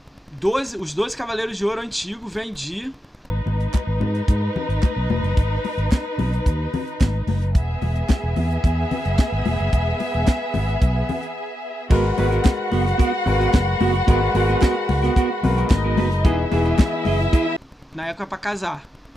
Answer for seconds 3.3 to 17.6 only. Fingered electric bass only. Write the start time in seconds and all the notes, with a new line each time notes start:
3.46 G#1
3.87 G#1
4.00 G#2
4.29 G#2
4.69 G#1
4.96 B1
5.10 E1
5.23 F#1
5.37 G#1
5.78 G#1
6.18 B1
6.46 D#2
7.01 G#1
7.27 F#1
7.55 E1
7.82 E1
8.24 E1
8.37 E2
8.64 E2
9.06 F#1
9.32 G#1
9.47 E1
9.60 F#1
9.73 E1
10.15 E1
10.56 G#1
10.82 B1
11.91 G#1
12.19 G#1
12.72 F#1
13.26 G#1
13.54 F#1
13.81 F#1
14.08 G#1
14.34 G#1
14.89 C#2
15.43 B1
15.71 G#1
15.98 F#1
16.25 E1
16.53 E1
17.06 F#1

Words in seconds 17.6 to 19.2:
na época pra casar.